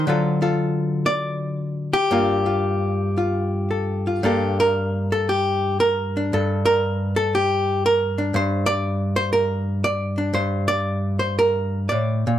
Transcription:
0.00 1.06 C5 medium
0.07 2.10 D3 medium
0.07 2.10 F#3 soft
0.07 0.41 F4 soft
0.07 0.42 A4 soft
0.42 2.12 F4 soft
0.42 2.14 A4 soft
1.06 1.93 D5 medium
1.93 4.24 G4 medium
2.11 4.22 G2 medium
2.11 4.22 A#3 soft
2.11 2.45 F4 soft
2.46 3.16 F4 soft
3.18 4.06 F4 soft
3.71 4.22 A4 soft
4.07 4.22 F4 soft
4.23 6.33 G2 medium
4.23 6.36 A#3 soft
4.23 6.16 D4 soft
4.23 4.59 G4 soft
4.23 4.60 A4 medium
4.60 5.12 A#4 medium
5.12 5.29 A4 medium
5.29 5.80 G4 medium
5.80 6.64 A#4 medium
6.17 8.18 D4 soft
6.33 8.34 G2 medium
6.33 6.67 A4 medium
6.65 7.17 A#4 loud
7.16 7.33 A4 medium
7.35 7.84 G4 medium
7.86 8.35 A#4 medium
8.18 8.39 D4 soft
8.34 10.32 G2 medium
8.34 8.66 C5 medium
8.66 9.16 D5 loud
9.16 9.32 C5 medium
9.33 9.83 A#4 medium
9.84 10.34 D5 medium
10.18 10.37 D4 soft
10.33 11.90 G2 medium
10.33 10.67 C5 medium
10.68 11.19 D5 loud
11.19 11.37 C5 medium
11.39 11.89 A#4 medium
11.89 12.26 A2 soft
11.89 12.39 D5 medium
12.27 12.39 A#2 medium

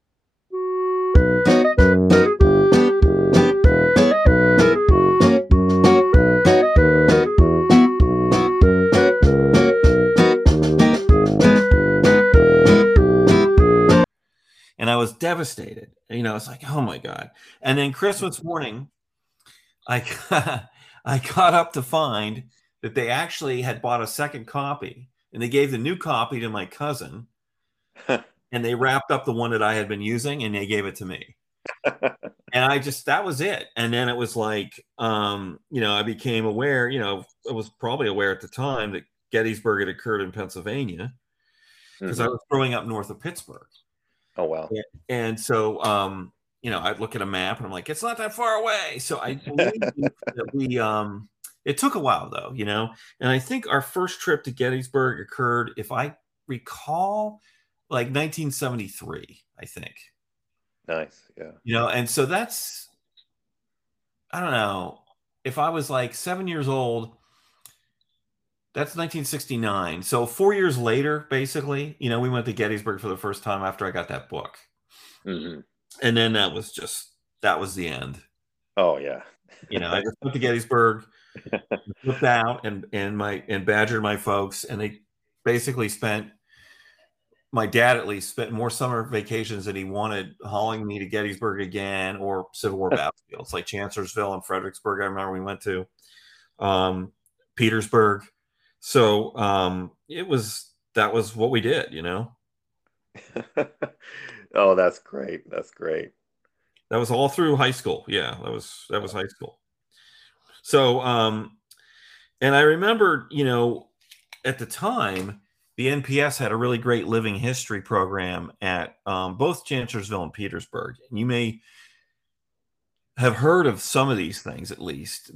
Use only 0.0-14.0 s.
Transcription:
0.53 1.17 F#4 medium
1.15 1.36 B1 medium
1.15 1.50 B4 medium
1.15 kick medium
1.45 1.61 B3 medium
1.45 1.61 D#4 medium
1.45 1.61 F#4 medium
1.45 1.64 C#5 medium
1.45 snare medium
1.65 1.71 D#5 medium
1.78 2.19 F#2 medium
1.78 1.93 B4 medium
1.78 kick medium
1.78 snare soft
2.10 2.24 B3 medium
2.10 2.24 D#4 medium
2.10 2.25 F#4 medium
2.10 2.25 A#4 medium
2.10 snare medium
2.26 2.33 G#4 medium
2.40 2.61 G1 medium
2.40 2.99 G4 loud
2.40 kick medium
2.72 2.87 B3 medium
2.72 2.87 D4 medium
2.72 2.87 G4 medium
2.72 snare medium
3.02 3.43 F#1 medium
3.02 3.66 G4 medium
3.02 kick medium
3.33 3.49 B3 medium
3.33 3.49 D4 medium
3.33 3.49 G4 medium
3.33 snare medium
3.64 3.86 E1 medium
3.64 3.99 B4 medium
3.64 kick medium
3.96 4.10 B3 medium
3.96 4.11 E4 medium
3.96 4.11 G#4 medium
3.96 4.13 C#5 medium
3.96 snare medium
4.12 4.28 D#5 medium
4.26 4.67 B1 medium
4.26 4.62 B4 medium
4.26 kick medium
4.58 4.72 B3 medium
4.58 4.73 E4 medium
4.58 4.73 G#4 soft
4.58 4.74 A#4 loud
4.58 snare medium
4.75 4.92 G#4 medium
4.88 5.09 F#1 medium
4.88 5.26 F#4 loud
4.88 kick medium
5.20 5.35 A#3 medium
5.20 5.36 C#4 medium
5.20 5.36 F#4 medium
5.20 snare medium
5.51 5.92 F#2 medium
5.51 6.15 F#4 medium
5.51 kick medium
5.68 snare soft
5.84 5.98 A#3 medium
5.84 5.98 C#4 medium
5.84 5.98 F#4 medium
5.84 snare medium
6.14 6.35 B1 medium
6.14 6.48 B4 medium
6.14 kick medium
6.45 6.59 B3 medium
6.45 6.60 D#4 medium
6.45 6.60 F#4 medium
6.45 6.62 C#5 medium
6.45 snare medium
6.62 6.76 D#5 medium
6.76 7.17 D#2 medium
6.76 7.07 B4 medium
6.76 kick medium
7.08 7.22 B3 medium
7.08 7.22 D#4 soft
7.08 7.23 F#4 medium
7.08 7.24 A#4 medium
7.08 snare medium
7.26 7.41 G#4 medium
7.38 7.59 E2 medium
7.38 8.01 F#4 medium
7.38 kick medium
7.70 7.84 B3 medium
7.70 7.84 E4 medium
7.70 7.84 F#4 medium
7.70 snare medium
8.00 8.40 B1 medium
8.00 8.64 F#4 medium
8.00 kick medium
8.31 8.45 B3 soft
8.31 8.46 E4 soft
8.31 8.46 F#4 medium
8.31 snare medium
8.61 8.82 F#2 medium
8.61 8.94 A#4 loud
8.61 kick medium
8.92 9.07 A#3 medium
8.92 9.07 C#4 medium
8.92 9.08 F#4 medium
8.92 snare medium
8.97 9.23 B4 medium
9.22 9.63 C#2 medium
9.22 10.45 A#4 medium
9.22 kick medium
9.22 snare soft
9.53 9.68 A#3 medium
9.53 9.69 C#4 soft
9.53 9.69 F#4 medium
9.53 snare medium
9.83 10.05 B1 medium
9.83 kick medium
9.83 snare soft
10.16 10.31 B3 medium
10.16 10.31 D#4 medium
10.16 10.32 F#4 medium
10.16 snare soft
10.46 10.88 D#2 medium
10.46 11.06 G4 medium
10.46 kick medium
10.46 snare medium
10.62 snare soft
10.78 10.93 A#3 medium
10.78 10.94 D#4 medium
10.78 10.94 G4 medium
10.78 snare soft
10.93 snare soft
11.09 11.50 G#1 medium
11.09 11.24 G#4 medium
11.09 kick medium
11.25 snare soft
11.40 11.57 G#3 medium
11.40 12.00 B4 medium
11.40 snare medium
11.44 11.57 B3 medium
11.44 11.57 D#4 medium
11.55 snare soft
11.71 12.13 G1 medium
11.71 kick medium
12.03 12.18 G#3 medium
12.03 12.18 B3 medium
12.03 12.18 D#4 medium
12.03 12.33 B4 medium
12.03 snare medium
12.33 12.74 E1 medium
12.33 12.99 A#4 loud
12.33 kick medium
12.65 12.80 G#3 medium
12.65 12.81 B3 medium
12.65 12.81 E4 medium
12.65 snare medium
12.96 13.36 B1 medium
12.96 13.61 G4 medium
12.96 kick medium
13.27 13.42 G#3 medium
13.27 13.43 B3 soft
13.27 13.43 E4 medium
13.27 snare medium
13.57 13.98 A#1 medium
13.57 13.93 G#4 medium
13.57 kick medium
13.89 14.03 F3 medium
13.89 14.04 A#3 medium
13.89 14.04 D4 medium
13.89 14.04 C5 loud
13.89 snare medium

